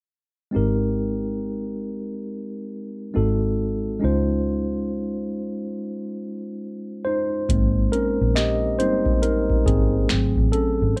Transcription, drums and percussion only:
0, 0, Header, 1, 2, 480
1, 0, Start_track
1, 0, Key_signature, -4, "major"
1, 0, Tempo, 869565
1, 296, Time_signature, 4, 2, 24, 8
1, 6072, End_track
2, 0, Start_track
2, 0, Title_t, "Drums"
2, 4135, Note_on_c, 9, 36, 96
2, 4139, Note_on_c, 9, 42, 73
2, 4190, Note_off_c, 9, 36, 0
2, 4194, Note_off_c, 9, 42, 0
2, 4378, Note_on_c, 9, 42, 53
2, 4433, Note_off_c, 9, 42, 0
2, 4615, Note_on_c, 9, 26, 69
2, 4619, Note_on_c, 9, 38, 98
2, 4626, Note_on_c, 9, 42, 79
2, 4671, Note_off_c, 9, 26, 0
2, 4674, Note_off_c, 9, 38, 0
2, 4681, Note_off_c, 9, 42, 0
2, 4856, Note_on_c, 9, 42, 59
2, 4912, Note_off_c, 9, 42, 0
2, 5000, Note_on_c, 9, 36, 82
2, 5055, Note_off_c, 9, 36, 0
2, 5095, Note_on_c, 9, 42, 83
2, 5150, Note_off_c, 9, 42, 0
2, 5243, Note_on_c, 9, 36, 80
2, 5298, Note_off_c, 9, 36, 0
2, 5334, Note_on_c, 9, 36, 95
2, 5341, Note_on_c, 9, 42, 67
2, 5389, Note_off_c, 9, 36, 0
2, 5397, Note_off_c, 9, 42, 0
2, 5571, Note_on_c, 9, 26, 88
2, 5575, Note_on_c, 9, 38, 98
2, 5578, Note_on_c, 9, 42, 77
2, 5626, Note_off_c, 9, 26, 0
2, 5630, Note_off_c, 9, 38, 0
2, 5633, Note_off_c, 9, 42, 0
2, 5719, Note_on_c, 9, 36, 79
2, 5774, Note_off_c, 9, 36, 0
2, 5813, Note_on_c, 9, 42, 66
2, 5869, Note_off_c, 9, 42, 0
2, 6072, End_track
0, 0, End_of_file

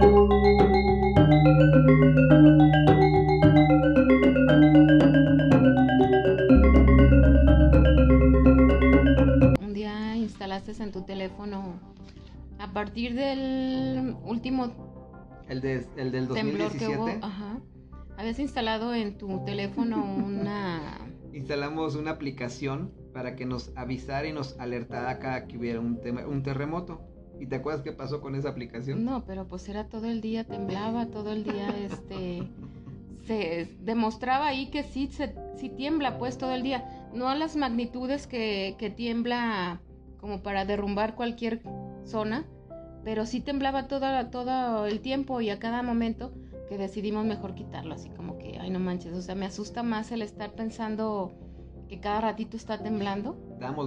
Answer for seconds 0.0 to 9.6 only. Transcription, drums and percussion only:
0, 0, Header, 1, 2, 480
1, 0, Start_track
1, 0, Tempo, 570342
1, 15, Time_signature, 4, 2, 24, 8
1, 2415, Tempo, 541028
1, 3855, Tempo, 508475
1, 5295, Tempo, 485044
1, 8796, End_track
2, 0, Start_track
2, 0, Title_t, "Kendang"
2, 25, Note_on_c, 9, 63, 55
2, 109, Note_off_c, 9, 63, 0
2, 269, Note_on_c, 9, 62, 21
2, 353, Note_off_c, 9, 62, 0
2, 502, Note_on_c, 9, 62, 27
2, 502, Note_on_c, 9, 63, 64
2, 586, Note_off_c, 9, 62, 0
2, 586, Note_off_c, 9, 63, 0
2, 619, Note_on_c, 9, 62, 26
2, 703, Note_off_c, 9, 62, 0
2, 743, Note_on_c, 9, 62, 21
2, 743, Note_on_c, 9, 64, 43
2, 827, Note_off_c, 9, 62, 0
2, 827, Note_off_c, 9, 64, 0
2, 979, Note_on_c, 9, 63, 52
2, 979, Note_on_c, 9, 64, 82
2, 1064, Note_off_c, 9, 63, 0
2, 1064, Note_off_c, 9, 64, 0
2, 1104, Note_on_c, 9, 62, 23
2, 1188, Note_off_c, 9, 62, 0
2, 1468, Note_on_c, 9, 62, 22
2, 1552, Note_off_c, 9, 62, 0
2, 2185, Note_on_c, 9, 62, 24
2, 2269, Note_off_c, 9, 62, 0
2, 2423, Note_on_c, 9, 62, 26
2, 2423, Note_on_c, 9, 63, 70
2, 2423, Note_on_c, 9, 64, 63
2, 2512, Note_off_c, 9, 62, 0
2, 2512, Note_off_c, 9, 63, 0
2, 2512, Note_off_c, 9, 64, 0
2, 2674, Note_on_c, 9, 62, 18
2, 2674, Note_on_c, 9, 64, 52
2, 2762, Note_off_c, 9, 62, 0
2, 2762, Note_off_c, 9, 64, 0
2, 2921, Note_on_c, 9, 64, 84
2, 3010, Note_off_c, 9, 64, 0
2, 3039, Note_on_c, 9, 62, 25
2, 3128, Note_off_c, 9, 62, 0
2, 3399, Note_on_c, 9, 62, 25
2, 3399, Note_on_c, 9, 64, 55
2, 3488, Note_off_c, 9, 62, 0
2, 3488, Note_off_c, 9, 64, 0
2, 3628, Note_on_c, 9, 63, 43
2, 3717, Note_off_c, 9, 63, 0
2, 3865, Note_on_c, 9, 63, 43
2, 3960, Note_off_c, 9, 63, 0
2, 4102, Note_on_c, 9, 62, 22
2, 4197, Note_off_c, 9, 62, 0
2, 4337, Note_on_c, 9, 62, 23
2, 4337, Note_on_c, 9, 63, 59
2, 4431, Note_off_c, 9, 62, 0
2, 4431, Note_off_c, 9, 63, 0
2, 4472, Note_on_c, 9, 62, 21
2, 4566, Note_off_c, 9, 62, 0
2, 4596, Note_on_c, 9, 62, 20
2, 4596, Note_on_c, 9, 64, 43
2, 4690, Note_off_c, 9, 62, 0
2, 4690, Note_off_c, 9, 64, 0
2, 4722, Note_on_c, 9, 62, 20
2, 4816, Note_off_c, 9, 62, 0
2, 4822, Note_on_c, 9, 63, 61
2, 4822, Note_on_c, 9, 64, 75
2, 4917, Note_off_c, 9, 63, 0
2, 4917, Note_off_c, 9, 64, 0
2, 4948, Note_on_c, 9, 62, 24
2, 5042, Note_off_c, 9, 62, 0
2, 5075, Note_on_c, 9, 62, 25
2, 5169, Note_off_c, 9, 62, 0
2, 5309, Note_on_c, 9, 64, 54
2, 5408, Note_off_c, 9, 64, 0
2, 5546, Note_on_c, 9, 62, 19
2, 5546, Note_on_c, 9, 63, 39
2, 5645, Note_off_c, 9, 62, 0
2, 5645, Note_off_c, 9, 63, 0
2, 5666, Note_on_c, 9, 62, 24
2, 5765, Note_off_c, 9, 62, 0
2, 5903, Note_on_c, 9, 62, 19
2, 6002, Note_off_c, 9, 62, 0
2, 6028, Note_on_c, 9, 63, 44
2, 6127, Note_off_c, 9, 63, 0
2, 6271, Note_on_c, 9, 62, 20
2, 6370, Note_off_c, 9, 62, 0
2, 6516, Note_on_c, 9, 63, 37
2, 6615, Note_off_c, 9, 63, 0
2, 6753, Note_on_c, 9, 62, 18
2, 6753, Note_on_c, 9, 64, 55
2, 6852, Note_off_c, 9, 62, 0
2, 6852, Note_off_c, 9, 64, 0
2, 7000, Note_on_c, 9, 62, 18
2, 7000, Note_on_c, 9, 63, 51
2, 7000, Note_on_c, 9, 64, 55
2, 7099, Note_off_c, 9, 62, 0
2, 7099, Note_off_c, 9, 63, 0
2, 7099, Note_off_c, 9, 64, 0
2, 7836, Note_on_c, 9, 62, 19
2, 7935, Note_off_c, 9, 62, 0
2, 7954, Note_on_c, 9, 63, 41
2, 8052, Note_off_c, 9, 63, 0
2, 8176, Note_on_c, 9, 62, 19
2, 8176, Note_on_c, 9, 63, 51
2, 8275, Note_off_c, 9, 62, 0
2, 8275, Note_off_c, 9, 63, 0
2, 8427, Note_on_c, 9, 63, 44
2, 8526, Note_off_c, 9, 63, 0
2, 8672, Note_on_c, 9, 62, 18
2, 8672, Note_on_c, 9, 63, 38
2, 8672, Note_on_c, 9, 64, 61
2, 8771, Note_off_c, 9, 62, 0
2, 8771, Note_off_c, 9, 63, 0
2, 8771, Note_off_c, 9, 64, 0
2, 8796, End_track
0, 0, End_of_file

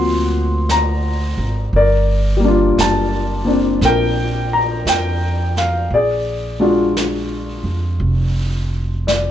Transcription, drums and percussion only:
0, 0, Header, 1, 2, 480
1, 0, Start_track
1, 0, Key_signature, -2, "minor"
1, 0, Tempo, 1045296
1, 791, Time_signature, 4, 2, 24, 8
1, 2713, Tempo, 1056338
1, 4257, End_track
2, 0, Start_track
2, 0, Title_t, "Drums"
2, 318, Note_on_c, 9, 25, 27
2, 318, Note_on_c, 9, 38, 35
2, 318, Note_on_c, 9, 44, 42
2, 364, Note_off_c, 9, 38, 0
2, 364, Note_off_c, 9, 44, 0
2, 799, Note_off_c, 9, 25, 0
2, 799, Note_on_c, 9, 25, 33
2, 1278, Note_off_c, 9, 25, 0
2, 1278, Note_on_c, 9, 25, 28
2, 1278, Note_on_c, 9, 38, 37
2, 1278, Note_on_c, 9, 44, 49
2, 1324, Note_off_c, 9, 38, 0
2, 1324, Note_off_c, 9, 44, 0
2, 1753, Note_off_c, 9, 25, 0
2, 1753, Note_on_c, 9, 25, 31
2, 1753, Note_on_c, 9, 38, 23
2, 1799, Note_off_c, 9, 38, 0
2, 2235, Note_off_c, 9, 25, 0
2, 2235, Note_on_c, 9, 25, 29
2, 2235, Note_on_c, 9, 38, 34
2, 2235, Note_on_c, 9, 44, 48
2, 2281, Note_off_c, 9, 38, 0
2, 2281, Note_off_c, 9, 44, 0
2, 2557, Note_on_c, 9, 38, 23
2, 2603, Note_off_c, 9, 38, 0
2, 2720, Note_off_c, 9, 25, 0
2, 2720, Note_on_c, 9, 25, 32
2, 3194, Note_off_c, 9, 25, 0
2, 3194, Note_on_c, 9, 25, 28
2, 3194, Note_on_c, 9, 38, 35
2, 3194, Note_on_c, 9, 44, 41
2, 3239, Note_off_c, 9, 38, 0
2, 3239, Note_off_c, 9, 44, 0
2, 3673, Note_off_c, 9, 25, 0
2, 3673, Note_on_c, 9, 25, 33
2, 4154, Note_off_c, 9, 25, 0
2, 4154, Note_on_c, 9, 25, 29
2, 4154, Note_on_c, 9, 38, 36
2, 4154, Note_on_c, 9, 44, 41
2, 4199, Note_off_c, 9, 38, 0
2, 4199, Note_off_c, 9, 44, 0
2, 4257, Note_off_c, 9, 25, 0
2, 4257, End_track
0, 0, End_of_file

